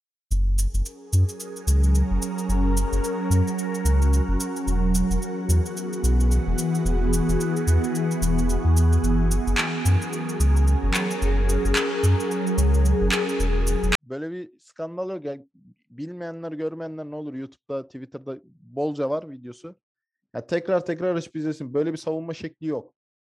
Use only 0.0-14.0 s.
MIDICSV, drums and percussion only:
0, 0, Header, 1, 2, 480
1, 0, Start_track
1, 0, Tempo, 545455
1, 267, Time_signature, 4, 2, 24, 8
1, 12279, End_track
2, 0, Start_track
2, 0, Title_t, "Drums"
2, 276, Note_on_c, 9, 82, 40
2, 364, Note_off_c, 9, 82, 0
2, 515, Note_on_c, 9, 82, 65
2, 603, Note_off_c, 9, 82, 0
2, 656, Note_on_c, 9, 82, 30
2, 744, Note_off_c, 9, 82, 0
2, 754, Note_on_c, 9, 82, 38
2, 842, Note_off_c, 9, 82, 0
2, 994, Note_on_c, 9, 82, 69
2, 1082, Note_off_c, 9, 82, 0
2, 1134, Note_on_c, 9, 82, 29
2, 1222, Note_off_c, 9, 82, 0
2, 1233, Note_on_c, 9, 82, 40
2, 1321, Note_off_c, 9, 82, 0
2, 1377, Note_on_c, 9, 82, 26
2, 1465, Note_off_c, 9, 82, 0
2, 1476, Note_on_c, 9, 82, 72
2, 1564, Note_off_c, 9, 82, 0
2, 1616, Note_on_c, 9, 82, 30
2, 1704, Note_off_c, 9, 82, 0
2, 1716, Note_on_c, 9, 82, 40
2, 1804, Note_off_c, 9, 82, 0
2, 1956, Note_on_c, 9, 82, 68
2, 2044, Note_off_c, 9, 82, 0
2, 2099, Note_on_c, 9, 82, 29
2, 2187, Note_off_c, 9, 82, 0
2, 2197, Note_on_c, 9, 82, 41
2, 2285, Note_off_c, 9, 82, 0
2, 2439, Note_on_c, 9, 82, 71
2, 2527, Note_off_c, 9, 82, 0
2, 2578, Note_on_c, 9, 82, 31
2, 2666, Note_off_c, 9, 82, 0
2, 2677, Note_on_c, 9, 82, 39
2, 2765, Note_off_c, 9, 82, 0
2, 2918, Note_on_c, 9, 82, 70
2, 3006, Note_off_c, 9, 82, 0
2, 3059, Note_on_c, 9, 82, 32
2, 3147, Note_off_c, 9, 82, 0
2, 3156, Note_on_c, 9, 82, 42
2, 3244, Note_off_c, 9, 82, 0
2, 3298, Note_on_c, 9, 82, 26
2, 3386, Note_off_c, 9, 82, 0
2, 3395, Note_on_c, 9, 82, 73
2, 3483, Note_off_c, 9, 82, 0
2, 3538, Note_on_c, 9, 82, 30
2, 3626, Note_off_c, 9, 82, 0
2, 3637, Note_on_c, 9, 82, 40
2, 3725, Note_off_c, 9, 82, 0
2, 3875, Note_on_c, 9, 82, 70
2, 3963, Note_off_c, 9, 82, 0
2, 4016, Note_on_c, 9, 82, 33
2, 4104, Note_off_c, 9, 82, 0
2, 4117, Note_on_c, 9, 82, 41
2, 4205, Note_off_c, 9, 82, 0
2, 4354, Note_on_c, 9, 82, 74
2, 4442, Note_off_c, 9, 82, 0
2, 4497, Note_on_c, 9, 82, 32
2, 4585, Note_off_c, 9, 82, 0
2, 4597, Note_on_c, 9, 82, 40
2, 4685, Note_off_c, 9, 82, 0
2, 4837, Note_on_c, 9, 82, 73
2, 4925, Note_off_c, 9, 82, 0
2, 4979, Note_on_c, 9, 82, 32
2, 5067, Note_off_c, 9, 82, 0
2, 5078, Note_on_c, 9, 82, 42
2, 5166, Note_off_c, 9, 82, 0
2, 5219, Note_on_c, 9, 82, 27
2, 5307, Note_off_c, 9, 82, 0
2, 5318, Note_on_c, 9, 82, 70
2, 5406, Note_off_c, 9, 82, 0
2, 5460, Note_on_c, 9, 82, 32
2, 5548, Note_off_c, 9, 82, 0
2, 5557, Note_on_c, 9, 82, 40
2, 5645, Note_off_c, 9, 82, 0
2, 5794, Note_on_c, 9, 82, 72
2, 5882, Note_off_c, 9, 82, 0
2, 5938, Note_on_c, 9, 82, 33
2, 6026, Note_off_c, 9, 82, 0
2, 6038, Note_on_c, 9, 82, 40
2, 6126, Note_off_c, 9, 82, 0
2, 6277, Note_on_c, 9, 82, 74
2, 6365, Note_off_c, 9, 82, 0
2, 6418, Note_on_c, 9, 82, 33
2, 6506, Note_off_c, 9, 82, 0
2, 6518, Note_on_c, 9, 82, 42
2, 6606, Note_off_c, 9, 82, 0
2, 6657, Note_on_c, 9, 82, 29
2, 6745, Note_off_c, 9, 82, 0
2, 6756, Note_on_c, 9, 82, 68
2, 6844, Note_off_c, 9, 82, 0
2, 6899, Note_on_c, 9, 82, 30
2, 6987, Note_off_c, 9, 82, 0
2, 6998, Note_on_c, 9, 82, 43
2, 7086, Note_off_c, 9, 82, 0
2, 7138, Note_on_c, 9, 82, 28
2, 7226, Note_off_c, 9, 82, 0
2, 7238, Note_on_c, 9, 82, 76
2, 7326, Note_off_c, 9, 82, 0
2, 7380, Note_on_c, 9, 82, 30
2, 7468, Note_off_c, 9, 82, 0
2, 7476, Note_on_c, 9, 82, 42
2, 7564, Note_off_c, 9, 82, 0
2, 7716, Note_on_c, 9, 82, 67
2, 7804, Note_off_c, 9, 82, 0
2, 7856, Note_on_c, 9, 82, 32
2, 7944, Note_off_c, 9, 82, 0
2, 7957, Note_on_c, 9, 82, 38
2, 8045, Note_off_c, 9, 82, 0
2, 8196, Note_on_c, 9, 82, 76
2, 8284, Note_off_c, 9, 82, 0
2, 8338, Note_on_c, 9, 82, 30
2, 8426, Note_off_c, 9, 82, 0
2, 8428, Note_on_c, 9, 39, 63
2, 8436, Note_on_c, 9, 82, 38
2, 8516, Note_off_c, 9, 39, 0
2, 8524, Note_off_c, 9, 82, 0
2, 8675, Note_on_c, 9, 82, 68
2, 8763, Note_off_c, 9, 82, 0
2, 8817, Note_on_c, 9, 82, 32
2, 8905, Note_off_c, 9, 82, 0
2, 8914, Note_on_c, 9, 82, 40
2, 9002, Note_off_c, 9, 82, 0
2, 9057, Note_on_c, 9, 82, 27
2, 9145, Note_off_c, 9, 82, 0
2, 9156, Note_on_c, 9, 82, 72
2, 9244, Note_off_c, 9, 82, 0
2, 9298, Note_on_c, 9, 82, 30
2, 9386, Note_off_c, 9, 82, 0
2, 9395, Note_on_c, 9, 82, 38
2, 9483, Note_off_c, 9, 82, 0
2, 9627, Note_on_c, 9, 39, 62
2, 9635, Note_on_c, 9, 82, 70
2, 9715, Note_off_c, 9, 39, 0
2, 9723, Note_off_c, 9, 82, 0
2, 9775, Note_on_c, 9, 82, 31
2, 9863, Note_off_c, 9, 82, 0
2, 9875, Note_on_c, 9, 82, 39
2, 9963, Note_off_c, 9, 82, 0
2, 10114, Note_on_c, 9, 82, 68
2, 10202, Note_off_c, 9, 82, 0
2, 10255, Note_on_c, 9, 82, 30
2, 10343, Note_off_c, 9, 82, 0
2, 10345, Note_on_c, 9, 39, 66
2, 10353, Note_on_c, 9, 82, 40
2, 10433, Note_off_c, 9, 39, 0
2, 10441, Note_off_c, 9, 82, 0
2, 10594, Note_on_c, 9, 82, 69
2, 10682, Note_off_c, 9, 82, 0
2, 10737, Note_on_c, 9, 82, 32
2, 10825, Note_off_c, 9, 82, 0
2, 10836, Note_on_c, 9, 82, 37
2, 10924, Note_off_c, 9, 82, 0
2, 10973, Note_on_c, 9, 82, 28
2, 11061, Note_off_c, 9, 82, 0
2, 11073, Note_on_c, 9, 82, 67
2, 11161, Note_off_c, 9, 82, 0
2, 11213, Note_on_c, 9, 82, 28
2, 11301, Note_off_c, 9, 82, 0
2, 11313, Note_on_c, 9, 82, 38
2, 11401, Note_off_c, 9, 82, 0
2, 11545, Note_on_c, 9, 39, 65
2, 11553, Note_on_c, 9, 82, 65
2, 11633, Note_off_c, 9, 39, 0
2, 11641, Note_off_c, 9, 82, 0
2, 11695, Note_on_c, 9, 82, 30
2, 11783, Note_off_c, 9, 82, 0
2, 11793, Note_on_c, 9, 82, 40
2, 11881, Note_off_c, 9, 82, 0
2, 12030, Note_on_c, 9, 82, 69
2, 12118, Note_off_c, 9, 82, 0
2, 12176, Note_on_c, 9, 82, 30
2, 12264, Note_off_c, 9, 82, 0
2, 12279, End_track
0, 0, End_of_file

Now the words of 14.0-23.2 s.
Böyle bir skandal yok. Yani bilmeyenler görmeyenler ne olur YouTube'da Twitter'da bolca var videosu. Ya tekrar tekrar açıp izlesin. Böyle bir savunma şekli yok.